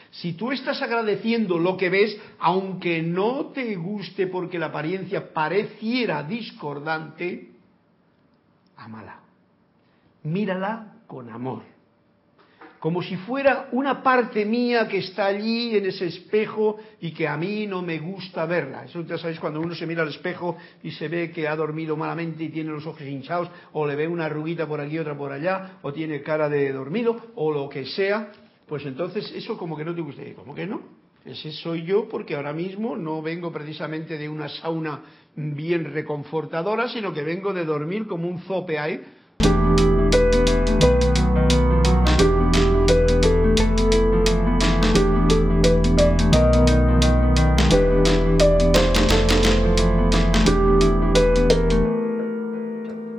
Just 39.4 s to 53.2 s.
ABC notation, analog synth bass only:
X:1
M:4/4
L:1/8
Q:"Swing 16ths" 1/4=87
K:Ephr
V:1 name="Analog synth bass" clef=bass
E,,,4 B,,,4 | E,,,4 F,,,4 | E,,,4 B,,,4 | E,,,4 F,,,4 |
E,,,4 z4 |]